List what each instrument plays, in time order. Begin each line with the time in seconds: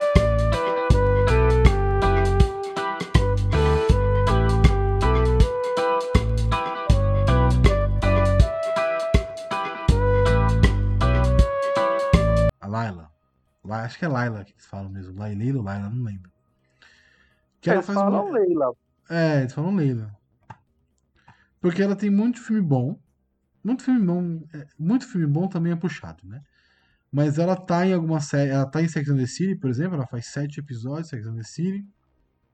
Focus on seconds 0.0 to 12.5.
Already playing: flugelhorn D5
0.01 muted clean electric guitar stroke, closed hi-hat
0.15 fingered electric bass A1, kick, cross-stick, closed hi-hat
0.39 closed hi-hat
0.52 clean electric guitar E4 G4 B4, flugelhorn B4, closed hi-hat
0.76 clean electric guitar E4 G4 B4
0.90 fingered electric bass G1, flugelhorn B4, kick, closed hi-hat
1.27 fingered electric bass B1, clean electric guitar E4 G4 B4, flugelhorn A4, closed hi-hat
1.50 closed hi-hat
1.65 fingered electric bass G1, flugelhorn G4, kick, cross-stick, closed hi-hat
2.02 fingered electric bass F#1, clean electric guitar E4 G4 B4, closed hi-hat
2.25 closed hi-hat
2.40 kick, closed hi-hat
2.63 closed hi-hat
2.77 clean electric guitar E4 G4 B4, closed hi-hat
3.00 cross-stick, closed hi-hat
3.14 fingered electric bass G1, flugelhorn B4, kick, cross-stick, closed hi-hat
3.37 closed hi-hat
3.52 fingered electric bass D2, clean electric guitar E4 G4 B4, flugelhorn A4, open hi-hat
3.75 clean electric guitar E4 G4 B4
3.89 fingered electric bass G1, flugelhorn B4, kick, closed hi-hat
4.27 fingered electric bass A1, clean electric guitar E4 G4 B4, flugelhorn G4, closed hi-hat
4.49 closed hi-hat
4.64 fingered electric bass G1, kick, cross-stick, closed hi-hat
4.68 flugelhorn G4
5.01 fingered electric bass B1, clean electric guitar E4 G4 B4, closed hi-hat
5.05 flugelhorn A4
5.25 closed hi-hat
5.40 flugelhorn B4, kick, closed hi-hat
5.64 closed hi-hat
5.77 clean electric guitar E4 G4 B4, closed hi-hat
6.01 closed hi-hat
6.15 fingered electric bass A1, kick, cross-stick, closed hi-hat
6.38 closed hi-hat
6.52 clean electric guitar E4 G4 B4, closed hi-hat
6.74 clean electric guitar E4 G4 B4
6.86 fingered electric bass G1, flugelhorn D5, kick, closed hi-hat
6.92 flugelhorn C#5
7.27 fingered electric bass B1, clean electric guitar E4 G4 B4, flugelhorn B4, closed hi-hat
7.50 closed hi-hat
7.64 fingered electric bass G1, kick, cross-stick, closed hi-hat
7.68 flugelhorn D5
8.02 fingered electric bass F#1, clean electric guitar E4 G4 B4, flugelhorn D5, closed hi-hat
8.25 closed hi-hat
8.40 flugelhorn E5, kick, closed hi-hat
8.63 closed hi-hat
8.76 clean electric guitar E4 G4 B4, closed hi-hat
9.00 closed hi-hat
9.14 kick, cross-stick, closed hi-hat
9.37 closed hi-hat
9.51 clean electric guitar E4 G4 B4, closed hi-hat
9.75 clean electric guitar E4 G4 B4
9.88 fingered electric bass G1, flugelhorn B4, kick, closed hi-hat
10.26 fingered electric bass A1, clean electric guitar E4 G4 B4, closed hi-hat
10.49 closed hi-hat
10.63 fingered electric bass G1, kick, cross-stick, closed hi-hat
11.01 fingered electric bass B1, clean electric guitar E4 G4 B4, flugelhorn C#5, closed hi-hat
11.24 closed hi-hat
11.39 kick, closed hi-hat
11.62 closed hi-hat
11.76 clean electric guitar E4 G4 B4, closed hi-hat
11.99 closed hi-hat
12.13 fingered electric bass A1, flugelhorn D5, kick, cross-stick, closed hi-hat
12.37 closed hi-hat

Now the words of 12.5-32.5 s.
A Laila. Lá, acho que é Laila que eles falam mesmo. Lai- Leila ou Laila, não lembro. Que ela Eles faz falam uma- Leila. é, eles falam Leila. Porque ela tem muito filme bom. Muito filme bom. é, muito filme bom também é puxado, né? Mas ela tá em alguma série. Ela tá em Sex and the City, por exemplo. Ela faz sete episódios de Sex and the City.